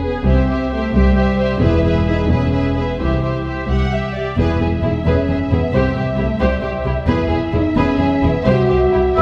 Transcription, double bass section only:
Already playing: E1
0.26 C2
0.93 C2
1.61 E1
2.29 E1
2.99 C2
3.69 C2
4.38 E1
4.60 E1
4.83 E1
5.06 E1
5.28 E1
5.51 E1
5.73 C2
5.96 C2
6.19 C2
6.41 C2
6.63 C2
6.85 C2
7.07 E1
7.30 E1
7.53 E1
7.76 E1
8.00 E1
8.23 E1
8.47 C2
8.71 C2
8.94 C2
9.18 E1

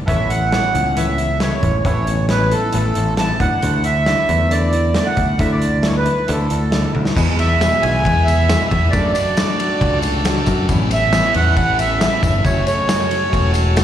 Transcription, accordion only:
0.08 E5
0.30 F#5
0.96 E5
1.40 C#5
1.84 C#5
2.31 B4
2.51 A4
3.18 A5
3.41 F#5
3.85 E5
4.51 D5
4.95 D5
5.06 F#5
5.40 E5
5.52 D5
5.86 C#5
5.97 B4
6.31 A4
7.40 E5
7.82 G#5
8.25 E5
8.69 E5
8.90 D5
9.13 D5
10.93 E5
11.36 F#5
11.57 F#5
11.79 E5
12.01 E5
12.24 E5
12.45 C#5
12.67 C#5

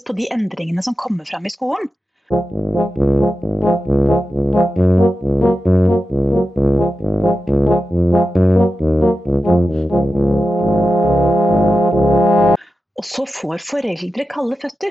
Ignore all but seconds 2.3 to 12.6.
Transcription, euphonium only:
2.74 F3
3.20 F3
3.65 F3
4.09 F3
4.55 F3
4.98 F#3
5.42 F#3
5.88 F#3
6.33 F#3
6.79 F3
7.22 F3
7.68 F3
8.13 F3
8.57 F#3
9.01 F#3
9.46 F3
9.91 F3
10.14 F3
11.94 F3

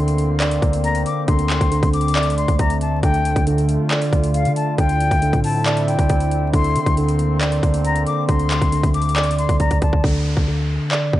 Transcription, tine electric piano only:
Already playing: D3
0.40 D5
1.27 D3
1.71 D3
2.16 D5
3.03 D3
3.47 D3
3.91 D5
4.79 D3
5.22 D3
5.66 D5
6.53 D3
6.97 D3
7.41 D5
8.28 D3
8.72 D3
9.16 D5
10.04 D3
10.48 D3
10.92 D5

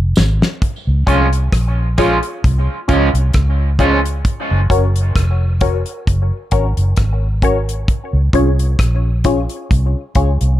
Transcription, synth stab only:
1.07 C#4 F4 G#4 C#5
1.98 C#4 F4 G#4 C#5
2.88 C#4 F4 G#4 C#5
3.79 C#4 F4 G#4 C#5
4.70 C#4 F#4 A#4 C#5
5.61 C#4 F#4 A#4 C#5
6.52 C#4 F#4 A#4 C#5
7.43 C#4 F#4 A#4 C#5
8.34 C#4 F4 G#4 C#5
9.25 C#4 F4 G#4 C#5
10.16 C#4 F4 G#4 C#5

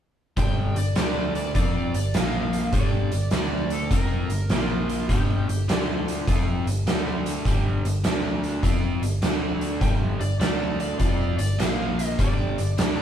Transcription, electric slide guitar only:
0.39 G5
0.78 D5
0.98 D5
1.36 D5
1.56 D5
1.95 D5
2.15 F5
2.73 D5
3.33 D5
3.73 A4
3.92 A#4
4.51 F4
5.09 G4
5.87 F4
9.81 G5
10.21 D5
10.40 D5
10.81 D5
11.00 D5
11.38 D5
11.58 F5
12.06 D#5
12.20 D5
12.80 D5

